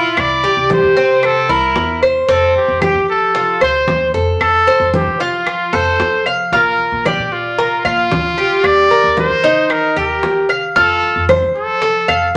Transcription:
0.00 0.15 A#2 medium
0.00 0.42 E4 medium
0.00 0.21 F4 medium
0.17 0.43 C2 medium
0.17 0.71 D5 loud
0.17 high bongo medium
0.17 high conga soft
0.17 claves medium
0.44 0.95 G4 medium
0.44 high conga soft
0.57 0.82 C2 medium
0.70 1.27 C5 medium
0.70 high bongo medium
0.70 high conga medium
0.83 1.46 C3 medium
0.97 1.48 C4 medium
0.97 high conga soft
1.23 1.52 A4 medium
1.23 high bongo medium
1.23 high conga soft
1.23 claves medium
1.49 1.75 C2 medium
1.49 2.01 E4 medium
1.49 2.03 A#4 medium
1.49 high conga soft
1.76 2.26 E2 medium
1.76 high bongo medium
1.76 low bongo medium
1.76 high conga soft
2.03 2.28 C5 medium
2.03 claves medium
2.28 2.54 F2 medium
2.28 2.80 C4 medium
2.28 2.54 A4 medium
2.28 high bongo medium
2.28 high conga soft
2.56 2.81 G4 medium
2.56 high conga soft
2.68 2.94 F2 medium
2.82 3.33 G4 medium
2.82 3.07 G4 medium
2.82 high bongo medium
2.82 high conga medium
2.82 claves medium
2.95 3.58 F3 medium
3.08 3.58 A4 medium
3.08 high bongo soft
3.35 3.60 F4 medium
3.35 high bongo medium
3.35 high conga soft
3.61 3.85 D2 medium
3.61 4.13 C5 medium
3.61 4.11 C5 medium
3.61 high bongo soft
3.61 high conga soft
3.61 claves medium
3.87 4.11 D#2 medium
3.87 high bongo medium
3.87 low bongo medium
3.87 high conga medium
4.14 4.38 F2 medium
4.14 4.65 A4 medium
4.14 high bongo soft
4.40 4.66 F2 medium
4.40 4.90 A4 loud
4.40 high bongo medium
4.40 high conga soft
4.40 claves medium
4.67 5.18 C5 medium
4.67 high conga soft
4.80 5.05 F2 medium
4.94 5.23 G4 medium
4.94 high bongo medium
4.94 high conga medium
5.06 5.69 F3 medium
5.20 5.71 F4 medium
5.20 5.76 F4 medium
5.20 high conga soft
5.46 high bongo medium
5.46 high conga soft
5.46 claves medium
5.73 5.98 F2 medium
5.73 6.24 A4 medium
5.73 6.27 C5 medium
5.73 high conga soft
6.00 6.50 F3 medium
6.00 high bongo medium
6.00 low bongo medium
6.00 high conga soft
6.26 6.52 F5 medium
6.26 claves medium
6.52 6.77 A#1 medium
6.52 7.04 F4 medium
6.52 7.02 A#4 medium
6.52 high bongo medium
6.52 high conga soft
6.79 high conga soft
6.92 7.17 A#1 medium
7.05 7.34 G4 medium
7.05 7.57 D5 medium
7.05 high bongo medium
7.05 high conga medium
7.05 claves medium
7.19 7.81 A#2 medium
7.32 7.85 F4 medium
7.32 high bongo soft
7.58 7.84 A#4 medium
7.58 high bongo medium
7.58 high conga soft
7.85 8.10 A#1 medium
7.85 8.67 F4 medium
7.85 8.36 F5 medium
7.85 high bongo soft
7.85 high conga soft
7.85 claves medium
8.11 8.61 D2 medium
8.11 high bongo medium
8.11 low bongo medium
8.11 high conga medium
8.38 8.89 G4 medium
8.38 high bongo soft
8.64 8.89 D#2 medium
8.64 9.18 D5 loud
8.64 high bongo medium
8.64 high conga soft
8.64 claves medium
8.91 9.42 A#4 medium
8.91 high conga soft
9.04 9.29 D#2 medium
9.17 9.73 C5 medium
9.17 high bongo medium
9.17 high conga medium
9.30 9.93 D#3 medium
9.44 9.95 D#4 medium
9.44 high conga soft
9.70 9.97 A#4 medium
9.70 high bongo medium
9.70 high conga soft
9.70 claves medium
9.96 10.22 D#2 medium
9.96 10.48 G4 medium
9.96 10.47 A#4 medium
9.96 high conga soft
10.23 10.74 D#3 medium
10.23 high bongo medium
10.23 low bongo medium
10.23 high conga soft
10.49 10.75 F5 medium
10.49 claves medium
10.76 11.01 F2 medium
10.76 11.27 F4 medium
10.76 11.26 A4 loud
10.76 high bongo medium
10.76 high conga soft
11.03 high conga soft
11.16 11.41 F2 medium
11.29 11.81 C5 medium
11.29 high bongo medium
11.29 high conga medium
11.29 claves medium
11.42 12.05 F3 medium
11.56 12.32 A4 medium
11.56 high bongo soft
11.82 12.08 A4 medium
11.82 high bongo medium
11.82 high conga soft
12.08 12.34 F2 medium
12.08 12.36 F5 medium
12.08 high bongo soft
12.08 high conga soft
12.08 claves medium

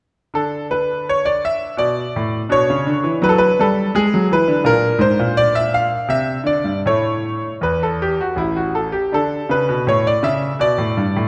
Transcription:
0.34 1.38 D3 medium
0.34 1.74 D4 soft
0.34 0.65 A4 medium
0.71 1.07 B4 medium
1.09 1.26 C#5 medium
1.25 1.43 D5 medium
1.45 1.74 E5 medium
1.77 2.03 B2 medium
1.77 2.40 D5 medium
2.16 2.41 A2 medium
2.49 2.67 B2 medium
2.49 3.92 D4 soft
2.49 3.14 C#5 medium
2.70 2.87 C#3 medium
2.87 3.05 D3 medium
3.04 3.22 E3 medium
3.22 3.49 F#3 medium
3.22 3.31 B4 loud
3.29 3.37 A4 medium
3.38 3.61 B4 medium
3.59 3.86 G3 medium
3.59 3.91 A4 medium
3.95 4.12 G#3 medium
3.95 4.26 G#4 medium
4.14 4.31 F#3 medium
4.31 4.48 E3 medium
4.31 4.62 B4 medium
4.48 4.65 D3 medium
4.64 4.90 A#2 medium
4.64 6.79 D4 soft
4.64 5.01 A#4 loud
4.99 5.17 G#2 medium
4.99 5.37 C5 medium
5.19 5.85 A#2 medium
5.37 5.55 D5 medium
5.55 5.74 E5 medium
5.74 6.10 F5 medium
6.08 6.35 C3 medium
6.08 6.41 E5 medium
6.44 6.63 D3 medium
6.44 6.79 D5 medium
6.64 6.83 G2 soft
6.86 7.40 A2 soft
6.86 7.48 A3 soft
6.86 7.47 E4 soft
6.86 7.52 C#5 medium
7.61 8.15 E2 soft
7.61 7.82 B4 medium
7.83 8.01 A4 medium
8.02 8.20 G4 medium
8.21 8.39 F#4 medium
8.36 8.90 A1 soft
8.36 8.57 E4 medium
8.56 8.76 F#4 medium
8.75 8.95 A4 medium
8.92 9.13 G4 medium
9.12 9.41 D3 medium
9.12 10.57 D4 soft
9.12 9.46 A4 medium
9.49 9.68 C#3 medium
9.49 9.83 B4 medium
9.69 9.87 B2 medium
9.87 10.14 A2 medium
9.87 10.07 C#5 medium
10.07 10.25 D5 medium
10.23 10.50 C#3 medium
10.23 10.61 E5 medium
10.59 10.78 B2 medium
10.59 11.24 D5 medium
10.78 10.97 A2 medium
10.97 11.16 G2 medium
11.16 11.28 A2 medium

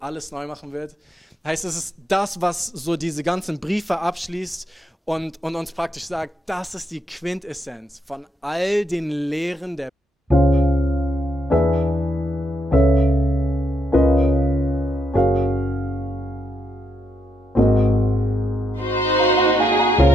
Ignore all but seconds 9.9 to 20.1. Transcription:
10.30 11.47 C#2 medium
10.30 11.48 C#3 soft
10.30 11.51 C#4 soft
10.30 11.52 F4 soft
10.30 11.50 G#4 soft
10.30 11.52 C5 soft
10.30 11.52 F5 medium
11.50 12.69 E2 medium
11.50 12.68 E3 medium
11.50 12.72 D4 medium
11.50 12.72 E4 soft
11.50 12.71 G#4 medium
11.50 12.72 B4 soft
11.50 12.71 E5 medium
12.71 13.89 C#2 medium
12.71 13.89 C#3 soft
12.71 13.91 C#4 soft
12.71 13.93 G#4 soft
12.71 13.93 A4 soft
12.71 13.92 B4 soft
12.71 13.94 E5 medium
13.92 15.11 C#2 medium
13.92 15.10 C#3 medium
13.92 15.12 C#4 medium
13.92 15.14 F4 soft
13.92 15.14 A#4 soft
13.92 15.15 B4 medium
13.92 15.15 D#5 medium
15.14 17.53 F#1 medium
15.14 17.52 C#4 medium
15.14 17.53 F#4 soft
15.14 17.53 G#4 soft
15.14 17.54 A#4 soft
15.14 17.54 F5 medium
17.55 19.95 G#1 medium
17.55 18.74 G#2 soft
17.55 19.95 C4 soft
17.55 19.95 F#4 soft
17.55 19.96 G#4 soft
17.55 19.96 A#4 soft
17.55 19.16 D#5 medium
18.80 19.96 D#4 soft
18.80 19.97 F#4 medium
18.80 19.56 C5 medium
19.19 19.38 F5 soft
19.19 19.56 A#5 soft
19.37 19.57 D#5 soft
19.37 19.57 F#5 soft
19.59 19.97 G#4 medium
19.59 19.79 F5 soft
19.59 19.79 G#5 soft
19.79 20.15 F#5 soft
19.79 20.15 A#5 soft
19.98 20.15 C#2 medium
19.98 20.15 C#3 soft
19.98 20.15 C#4 soft
19.98 20.15 F4 soft
19.98 20.15 F4 medium
19.98 20.15 G#4 soft
19.98 20.15 A#4 medium
19.98 20.15 C5 soft
19.98 20.15 F5 soft

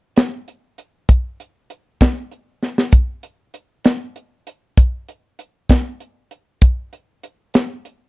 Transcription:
0.16 snare loud
0.16 closed hi-hat medium
0.48 closed hi-hat soft
0.78 closed hi-hat medium
1.09 kick loud
1.09 closed hi-hat medium
1.40 closed hi-hat medium
1.70 closed hi-hat medium
2.01 kick medium
2.01 snare loud
2.01 closed hi-hat medium
2.31 closed hi-hat soft
2.63 snare soft
2.78 snare medium
2.92 kick loud
2.92 closed hi-hat medium
3.23 closed hi-hat medium
3.54 closed hi-hat medium
3.84 snare medium
3.84 closed hi-hat medium
4.16 closed hi-hat medium
4.47 closed hi-hat medium
4.77 kick loud
4.77 closed hi-hat medium
5.09 closed hi-hat medium
5.39 closed hi-hat medium
5.69 kick medium
5.69 snare medium
5.69 closed hi-hat medium
6.00 closed hi-hat soft
6.31 closed hi-hat medium
6.61 kick loud
6.61 closed hi-hat medium
6.93 closed hi-hat medium
7.23 closed hi-hat medium
7.54 snare medium
7.54 closed hi-hat medium
7.85 closed hi-hat medium

